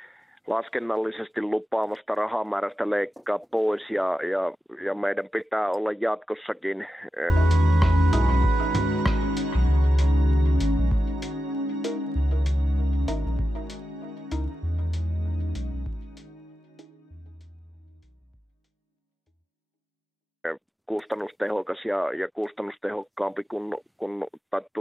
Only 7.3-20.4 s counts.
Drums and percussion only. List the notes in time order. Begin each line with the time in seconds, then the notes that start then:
7.51 closed hi-hat
7.82 kick, cross-stick
8.13 closed hi-hat, low conga
8.44 kick
8.75 closed hi-hat, low conga
9.06 kick, cross-stick
9.37 closed hi-hat
9.99 closed hi-hat
10.60 closed hi-hat
10.91 kick
11.22 closed hi-hat
11.84 closed hi-hat
12.46 closed hi-hat
13.08 closed hi-hat
13.39 kick
13.70 closed hi-hat
14.31 closed hi-hat
14.93 closed hi-hat
15.55 closed hi-hat
15.86 kick
16.17 closed hi-hat
16.79 closed hi-hat
17.41 closed hi-hat
18.03 closed hi-hat
18.34 kick
18.64 closed hi-hat
19.26 closed hi-hat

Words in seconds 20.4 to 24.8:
kustannustehokas ja, ja kustannustehokkaampi kuin, kuin, tai